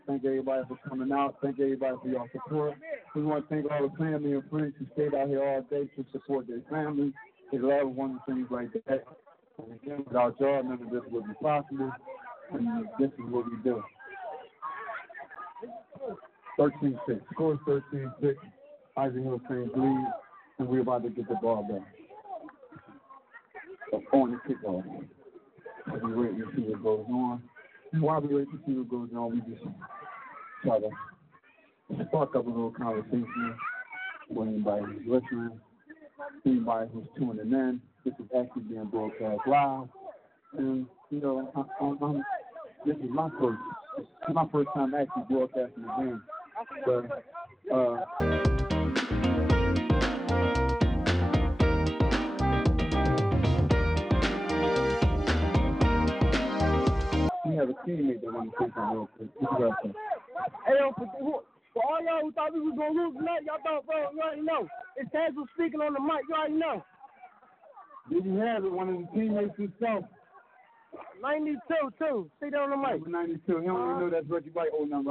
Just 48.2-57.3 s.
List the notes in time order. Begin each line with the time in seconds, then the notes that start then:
Already playing: G3 A#3 C4 D#4
48.20 D#2 G3 G4
48.32 G3 C4 D#4 A#4
48.45 C2, kick, closed hi-hat
48.58 muted clean electric guitar stroke, closed hi-hat
48.70 D#2 G3 A#3 C4 D#4 A#4, closed hi-hat
48.84 muted clean electric guitar stroke
48.96 muted clean electric guitar stroke, snare, clap, closed hi-hat
49.11 A#1 G3 A#3 C4 D#4, muted clean electric guitar stroke
49.23 F2 F3 A#3 C4 D#4 F4 A#4, closed hi-hat
49.37 D#2, muted clean electric guitar stroke
49.49 F2 A#3 D#4 F4 A#4, kick, closed hi-hat
49.76 A#3 D#4 F4 A#4, closed hi-hat
49.90 D#2 F3 A#3 C4 D4 D#4 F4 A#4 C5, kick
50.02 A#3 D#4 F4 A#4, snare, clap, closed hi-hat
50.16 muted clean electric guitar stroke
50.28 F2 A#3 A#4, muted clean electric guitar stroke, closed hi-hat
50.42 A#3 D#4 F4 A#4
50.54 C2, muted clean electric guitar stroke, closed hi-hat
50.69 muted clean electric guitar stroke, closed hi-hat
50.81 D#2 F3 A#3 C4 D#4 F4 A#4, kick, closed hi-hat
50.95 muted clean electric guitar stroke
51.07 F2, muted clean electric guitar stroke, snare, clap, closed hi-hat
51.21 F3 A#3 C4 D4, muted clean electric guitar stroke
51.33 D2 A#3 D#4 F4 A#4, kick, closed hi-hat
51.47 muted clean electric guitar stroke
51.60 D#2 G3 A#3 C4 D#4 G4 A#4, kick, closed hi-hat
51.86 A#3 D#4 G4 A#4, closed hi-hat
52.00 D#2 G3 A#3 C4 D#4 G4 A#4, kick
52.12 A#3 D#4 G4 A#4, snare, clap, closed hi-hat
52.26 muted clean electric guitar stroke
52.39 C2 G3 G4, muted clean electric guitar stroke, closed hi-hat
52.53 A#3 D#4 G4 A#4
52.65 D#2, muted clean electric guitar stroke, kick, closed hi-hat, high tom
52.79 A#3 D#4 G4 A#4, closed hi-hat, high tom
52.91 C2 G3 A#3 C4 D#4 G4 A#4, closed hi-hat
53.05 muted clean electric guitar stroke, closed hi-hat, mid tom
53.17 muted clean electric guitar stroke, closed hi-hat, mid tom
53.31 D#2 G3 A#3 C4 F4, muted clean electric guitar stroke, mid tom
53.43 C2 A#3 D#4 G4 A#4, floor tom, open hi-hat
53.58 D2, muted clean electric guitar stroke, floor tom
53.70 D#2 F3 G3 A#3 D4 D#4 F4 G4 A#4 D5 F5 D6, kick, closed hi-hat
53.96 G3 D4 F4 A#4, closed hi-hat
54.10 D2 F3 G3 C4 D4 D#4 F4 A#4 C5, kick
54.22 G3 D4 F4 A#4, snare, clap, closed hi-hat
54.37 muted clean electric guitar stroke
54.49 D#2 A#3 A#4, muted clean electric guitar stroke, closed hi-hat
54.63 G3 D4 F4 A#4
54.75 C2, muted clean electric guitar stroke, closed hi-hat
54.89 muted clean electric guitar stroke, closed hi-hat
55.02 D2 F3 G3 D4 D#4 F4 A#4, kick, closed hi-hat
55.16 muted clean electric guitar stroke
55.28 D#2, muted clean electric guitar stroke, snare, clap, closed hi-hat
55.42 F3 G3 D4 D#4, muted clean electric guitar stroke
55.54 D#2 G3 A#3 C4 D#4 A#4 D#5 G5 C6, kick, closed hi-hat
55.68 muted clean electric guitar stroke
55.80 D#2 G3 A#3 C4 D#4 A#4, kick, closed hi-hat
56.07 G3 C4 D#4 A#4, closed hi-hat
56.21 C2 G3 A#3 C4 D#4 A#4, kick
56.33 G3 C4 D#4 A#4, snare, clap, closed hi-hat
56.47 muted clean electric guitar stroke
56.60 D#2 G3 G4, muted clean electric guitar stroke, closed hi-hat
56.73 G3 C4 D#4 A#4
56.86 C2, muted clean electric guitar stroke, kick, closed hi-hat
57.00 muted clean electric guitar stroke, closed hi-hat
57.12 D#2 G3 A#3 C4 D#4 A#4, closed hi-hat